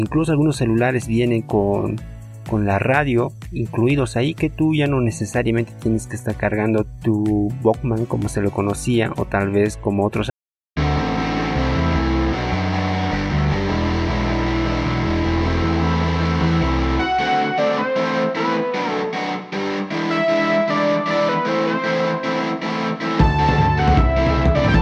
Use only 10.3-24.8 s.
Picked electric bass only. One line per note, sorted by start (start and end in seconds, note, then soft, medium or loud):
10.77 10.96 D2 medium
10.96 11.51 A1 medium
11.55 11.74 C2 medium
11.75 11.93 E2 medium
11.94 12.31 C2 medium
12.33 12.51 B1 medium
12.52 13.07 F#2 medium
13.11 13.30 G1 medium
13.31 13.49 D2 medium
13.50 13.68 F#1 medium
13.70 14.06 E1 medium
14.08 14.82 B1 medium
14.85 15.04 B1 medium
15.05 15.23 E1 medium
15.24 15.61 E1 medium
15.63 16.37 E2 medium
16.41 16.59 E2 medium
16.61 16.97 C2 medium
23.20 23.93 D2 medium
23.97 24.51 C2 medium
24.56 24.74 C2 medium
24.74 24.81 B1 medium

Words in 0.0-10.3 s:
incluso algunos celulares vienen con, con la radio incluidos ahí que tú ya no necesariamente tienes que estar cargando tu Walkman como se lo conocía o tal vez como otros